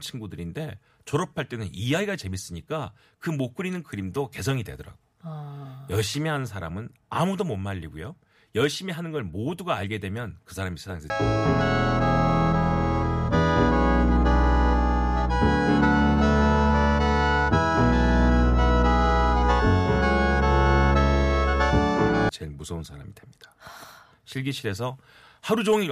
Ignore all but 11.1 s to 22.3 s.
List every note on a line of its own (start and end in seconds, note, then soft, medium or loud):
11.10 11.58 C#5 medium
11.10 11.99 E5 medium
11.10 11.61 G#5 medium
11.19 11.42 A1 soft
11.19 11.42 A1 medium
11.19 11.42 A2 medium
11.19 11.42 E3 soft
11.19 11.42 A3 soft
11.19 11.42 C#4 soft
11.19 11.42 G#4 soft
11.44 13.22 E1 medium
11.44 13.22 E2 medium
11.44 13.21 E3 medium
11.44 13.22 A3 medium
11.44 13.22 C#4 medium
11.44 13.23 G#4 medium
11.60 11.98 C#5 medium
11.60 11.97 F#5 medium
12.00 12.52 G#4 medium
12.00 12.52 C#5 medium
12.00 12.55 E5 medium
12.53 13.28 E4 medium
12.53 13.28 G#4 medium
12.53 13.02 C#5 medium
13.31 13.53 E2 soft
13.31 13.54 E2 medium
13.31 13.53 E3 medium
13.31 13.53 B3 soft
13.31 13.54 D4 soft
13.31 13.71 G#4 medium
13.31 13.54 G#4 soft
13.31 14.09 B4 medium
13.31 13.68 D5 loud
13.55 15.32 B1 medium
13.55 15.32 B2 medium
13.55 15.31 E3 medium
13.55 15.32 B3 medium
13.55 15.32 D4 medium
13.55 15.33 G#4 medium
13.71 14.23 G#4 medium
13.71 14.08 C#5 medium
14.11 14.16 B4 medium
14.24 15.25 D4 medium
14.24 15.25 G#4 medium
14.24 14.73 B4 medium
15.16 15.22 E5 medium
15.29 15.81 B4 medium
15.29 15.78 G#5 medium
15.41 15.63 D2 medium
15.41 15.64 D2 medium
15.41 15.64 D3 medium
15.41 15.64 F#3 soft
15.41 15.64 B3 soft
15.41 15.64 D4 soft
15.41 15.64 A4 soft
15.66 17.42 D2 medium
15.66 17.42 D2 loud
15.66 17.42 D3 medium
15.66 17.41 F#3 medium
15.66 17.42 B3 medium
15.66 17.43 D4 medium
15.66 17.43 A4 medium
15.81 16.20 A4 medium
15.81 16.20 B4 medium
15.81 16.22 F#5 medium
16.21 16.98 A4 medium
16.21 16.98 B4 medium
16.21 16.69 E5 medium
16.74 16.98 D5 medium
16.99 17.48 A4 medium
16.99 17.48 B4 medium
16.99 17.48 F#5 medium
17.51 17.74 E2 medium
17.51 17.73 E3 medium
17.51 17.74 G#3 soft
17.51 17.74 B3 soft
17.51 17.74 G#4 soft
17.51 18.53 B4 medium
17.51 17.91 E5 loud
17.51 18.29 G#5 medium
17.75 19.53 B1 medium
17.75 19.53 B2 medium
17.75 19.52 E3 medium
17.75 19.53 G#3 medium
17.75 19.53 B3 medium
17.79 19.54 B4 medium
17.92 18.82 E5 medium
17.92 18.28 A5 medium
18.31 18.43 G#5 medium
18.58 18.82 B4 medium
18.58 18.69 F#5 medium
18.83 19.59 G#4 medium
18.83 19.59 B4 medium
18.83 19.32 E5 medium
19.36 19.42 F#5 medium
19.48 20.01 C#5 medium
19.48 20.40 F#5 medium
19.48 19.98 A5 medium
19.61 19.84 F#1 medium
19.61 19.84 F#2 soft
19.61 19.84 F#3 medium
19.61 19.84 A3 soft
19.61 19.84 C#4 soft
19.61 19.84 A4 medium
19.85 21.63 C#2 medium
19.85 21.64 C#2 medium
19.85 21.63 C#3 medium
19.85 21.62 F#3 medium
19.85 21.63 A3 medium
19.85 21.64 C#4 medium
19.90 21.65 A4 medium
20.02 20.40 C#5 medium
20.02 20.39 G#5 medium
20.41 20.93 A4 medium
20.41 20.94 C#5 medium
20.41 20.91 F#5 medium
20.95 21.69 A4 medium
20.95 21.70 C#5 medium
20.95 21.44 E5 medium
21.47 21.53 F#5 medium
21.60 22.11 D5 medium
21.60 22.29 F#5 medium
21.60 22.09 A5 medium
21.72 21.95 D2 medium
21.72 21.95 D3 medium
21.72 21.95 F#3 soft
21.72 21.95 A3 soft
21.72 21.95 D4 soft
21.72 21.95 A4 soft
21.96 22.29 A1 medium
21.96 22.29 A2 medium
21.96 22.29 F#3 medium
21.96 22.29 A3 medium
21.96 22.29 D4 medium
21.96 22.29 A4 medium
22.13 22.29 D5 medium
22.13 22.29 G#5 medium